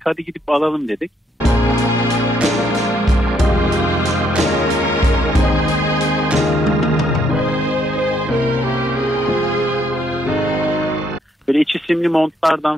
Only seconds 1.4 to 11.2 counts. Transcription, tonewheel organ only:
1.40 3.37 F3 medium
1.40 3.37 A#3 medium
1.40 3.36 G#4 medium
1.46 4.35 C4 medium
1.46 3.39 D4 medium
3.40 6.30 D#3 medium
3.40 7.27 G#3 medium
3.40 5.33 F4 medium
3.40 4.37 G4 medium
4.37 5.34 C#4 medium
4.37 5.34 A#4 medium
5.35 6.32 C4 medium
5.35 6.32 G#4 medium
5.35 6.32 C5 medium
6.32 7.29 C#3 medium
6.32 7.29 D#3 medium
6.32 7.29 F4 medium
6.32 7.29 A#4 medium
7.29 8.27 D#3 soft
7.29 8.28 G#3 soft
7.29 8.27 C4 soft
7.29 8.27 G#4 soft
7.29 10.21 C5 soft
8.29 9.26 C3 soft
8.29 9.26 A#3 soft
8.29 9.26 G5 soft
9.27 10.24 F3 soft
9.27 11.19 C4 soft
9.27 10.24 G#4 soft
10.26 11.19 D#3 soft
10.26 11.19 F#4 soft
10.26 11.19 A4 medium

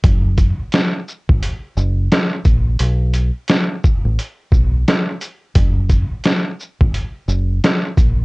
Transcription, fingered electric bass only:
0.04 0.53 F#1 medium
1.29 1.41 G#1 medium
1.77 2.07 F#1 medium
2.45 2.76 A#1 medium
2.80 3.29 B1 medium
4.05 4.17 A1 medium
4.52 4.83 B1 medium
5.56 6.05 F#1 loud
6.81 6.93 G#1 medium
7.28 7.59 F#1 loud
7.98 8.25 A#1 medium

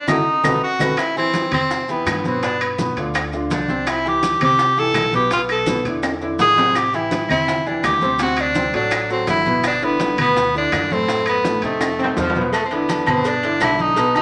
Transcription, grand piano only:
0.08 0.20 E4 loud
0.08 0.20 F#4 loud
0.08 0.20 A4 medium
0.44 0.56 F#4 medium
0.44 0.56 A4 loud
0.44 0.56 B4 medium
0.81 0.93 F#4 medium
0.81 0.92 A4 medium
0.81 0.93 B4 medium
1.17 1.46 E3 medium
1.17 1.46 E4 medium
1.17 1.47 G4 medium
1.53 1.82 C3 medium
1.53 1.82 C4 medium
1.53 1.83 C5 medium
1.88 2.18 E3 medium
1.88 2.19 E4 medium
1.88 2.18 G4 medium
2.25 2.40 B2 medium
2.25 2.40 B3 medium
2.25 2.40 B4 medium
2.43 2.72 B2 medium
2.43 2.72 B3 medium
2.43 2.73 B4 medium
2.79 2.94 B2 medium
2.79 2.94 B3 medium
2.79 2.94 B4 medium
2.98 3.27 D3 medium
2.98 3.27 D4 medium
2.98 3.27 F4 medium
3.33 3.63 D3 medium
3.33 3.63 D4 medium
3.33 3.63 F4 medium
3.69 3.99 C3 medium
3.69 3.99 C4 medium
3.69 3.99 C5 medium
4.05 4.35 E3 medium
4.05 4.35 E4 medium
4.05 4.35 G4 medium
4.41 4.71 C3 medium
4.41 4.71 C4 medium
4.41 4.71 C5 medium
4.78 5.07 E3 medium
4.78 5.07 E4 medium
4.78 5.08 G4 medium
5.14 5.28 B2 medium
5.14 5.28 B3 medium
5.14 5.29 B4 medium
5.32 5.61 B2 medium
5.32 5.61 B3 medium
5.32 5.62 B4 medium
5.68 5.83 B2 medium
5.68 5.83 B3 medium
5.68 5.83 B4 medium
5.86 6.15 D3 medium
5.86 6.16 D4 medium
5.86 6.16 E4 medium
6.22 6.51 D3 medium
6.22 6.52 D4 medium
6.22 6.52 E4 medium
6.58 6.87 C3 medium
6.58 6.88 C4 medium
6.58 6.88 C5 medium
6.94 7.24 E3 medium
6.94 7.24 E4 medium
6.94 7.24 G4 medium
7.30 7.60 C3 medium
7.30 7.60 C4 medium
7.30 7.60 C5 medium
7.66 7.96 E3 medium
7.66 7.96 E4 medium
7.66 7.96 G4 medium
8.02 8.17 C3 medium
8.02 8.17 C4 medium
8.02 8.17 C5 medium
8.20 8.50 C3 medium
8.20 8.50 C4 medium
8.20 8.50 C5 medium
8.56 8.71 C3 medium
8.56 8.71 C4 medium
8.56 8.71 C5 medium
8.74 9.03 F#3 medium
8.74 9.04 F#4 medium
8.74 9.04 A4 medium
9.10 9.40 F#3 medium
9.10 9.40 F#4 medium
9.10 9.40 A4 medium
9.46 9.76 B2 medium
9.46 9.76 B3 medium
9.46 9.76 B4 medium
9.82 10.12 D3 medium
9.82 10.12 D4 medium
9.82 10.12 E4 medium
10.19 10.48 B2 medium
10.19 10.48 B3 medium
10.19 10.49 B4 medium
10.55 10.84 D3 medium
10.55 10.84 D4 medium
10.55 10.85 E4 medium
10.91 11.06 A2 medium
10.91 11.06 A3 medium
10.91 11.06 A4 medium
11.09 11.39 A2 medium
11.09 11.39 A3 medium
11.09 11.39 A4 medium
11.46 11.60 A2 medium
11.46 11.60 A3 medium
11.46 11.60 A4 medium
11.63 11.93 C3 medium
11.63 11.93 C4 medium
11.63 11.93 D#4 medium
11.99 12.29 C3 medium
11.99 12.29 C4 medium
11.99 12.29 D#4 medium
12.36 12.50 B2 medium
12.36 12.50 B3 medium
12.36 12.51 B4 medium
12.72 13.01 D3 medium
12.72 13.01 D4 medium
12.72 13.02 E4 medium
13.08 13.37 B2 medium
13.08 13.37 B3 medium
13.08 13.37 B4 medium
13.44 13.58 D3 medium
13.44 13.59 D4 medium
13.44 13.59 E4 medium
13.61 13.91 D3 medium
13.61 13.91 D4 medium
13.61 13.91 E4 medium
13.97 14.12 B2 medium
13.97 14.13 B3 medium
13.97 14.13 B4 medium
14.15 14.22 D#3 medium
14.15 14.22 D#4 medium
14.15 14.22 F#4 medium

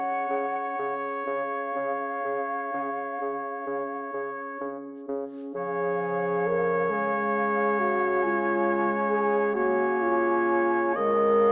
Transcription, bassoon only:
0.30 0.46 C#3 soft
0.79 0.95 C#3 soft
1.27 1.43 C#3 soft
1.76 1.92 C#3 soft
2.25 2.41 C#3 soft
2.74 2.90 C#3 soft
3.21 3.37 C#3 soft
3.67 3.83 C#3 soft
4.13 4.29 C#3 soft
4.61 4.77 C#3 soft
5.08 5.24 C#3 soft
5.55 10.93 C#3 medium
10.97 11.52 C#3 medium

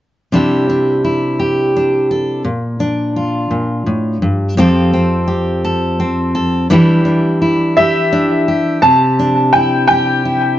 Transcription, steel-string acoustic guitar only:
0.32 2.45 C3 medium
0.32 2.42 G3 soft
0.32 0.69 D4 soft
0.32 1.03 E4 soft
0.32 1.38 G4 soft
0.69 1.75 D4 soft
1.04 2.42 E4 soft
1.39 2.10 G4 soft
1.76 2.42 D4 soft
2.11 2.42 A4 soft
2.45 3.49 A#2 medium
2.80 4.53 D4 soft
3.16 4.54 F4 soft
3.51 3.86 A#2 soft
3.86 4.22 A2 soft
4.22 4.57 G2 soft
4.57 6.70 F2 medium
4.57 6.70 F3 soft
4.57 4.93 C4 soft
4.57 5.27 G4 soft
4.57 5.63 A4 medium
4.93 5.99 C4 soft
5.28 6.71 G4 soft
5.65 6.34 A4 soft
6.00 6.71 C4 soft
6.35 6.66 A4 soft
6.70 8.78 E3 medium
6.70 8.79 G3 medium
6.70 7.04 D4 medium
6.70 7.40 E4 soft
6.70 7.76 G4 medium
7.05 8.11 D4 soft
7.42 8.79 E4 soft
7.77 8.47 G4 soft
8.13 8.79 D4 soft
8.48 9.89 G4 soft
8.83 10.58 C3 medium
9.19 10.58 D4 soft
9.55 10.24 E4 soft
9.91 10.58 G4 soft
10.25 10.58 E4 soft

